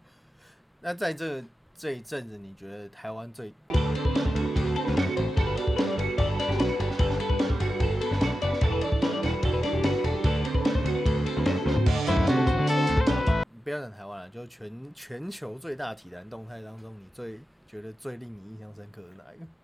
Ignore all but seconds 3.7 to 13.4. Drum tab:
CC |----------------|----------------|----------------|----------------|
RD |x-x-x-x-x-x-x-x-|x-x-x-x-x-x-x-x-|x-x-x-x-x-x-x-x-|x-x-x-x-x-x-x-x-|
HH |----------------|----------------|----------------|----------------|
SD |----o------oo---|----o-----ooo--o|-o--o------oo--o|----o-o---o-o---|
FT |----------------|----------------|----------------|----------------|
BD |o--o-o--o-------|o--o----o-------|o--o-o--o-------|o--o----o-------|

CC |----------------|x---------------|
RD |x-x-x-x-x-x-x---|----------------|
HH |----------------|--x-x-x-x-x-x-x-|
SD |----o-------o-o-|----o-------o---|
FT |---------------o|----------------|
BD |o--o-o--o-------|o--o--o----o--o-|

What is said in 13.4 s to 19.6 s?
不要讲台湾了，就全全球最大体坛动态当中，你最觉得最令你印象深刻的哪一个？